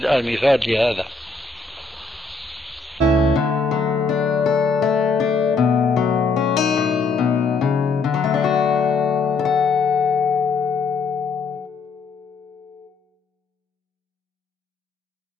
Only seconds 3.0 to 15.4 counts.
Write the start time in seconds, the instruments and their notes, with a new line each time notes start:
Already playing: fingered electric bass C#2, steel-string acoustic guitar E3 A3 A4
3.00 steel-string acoustic guitar C#4, five-string banjo E4
3.36 steel-string acoustic guitar D3
3.71 steel-string acoustic guitar F#3
4.09 steel-string acoustic guitar D4
4.46 steel-string acoustic guitar A4
4.82 steel-string acoustic guitar A3
5.20 steel-string acoustic guitar D4
5.57 steel-string acoustic guitar B2
5.96 steel-string acoustic guitar F#3
6.36 steel-string acoustic guitar C#4
6.56 steel-string acoustic guitar D#4
6.77 steel-string acoustic guitar A2
7.18 steel-string acoustic guitar B2
7.61 steel-string acoustic guitar C#3
8.04 steel-string acoustic guitar D3
8.14 steel-string acoustic guitar F#3
8.24 steel-string acoustic guitar A3
8.34 steel-string acoustic guitar D4
8.44 steel-string acoustic guitar F#4
9.39 steel-string acoustic guitar A4
9.45 steel-string acoustic guitar F#5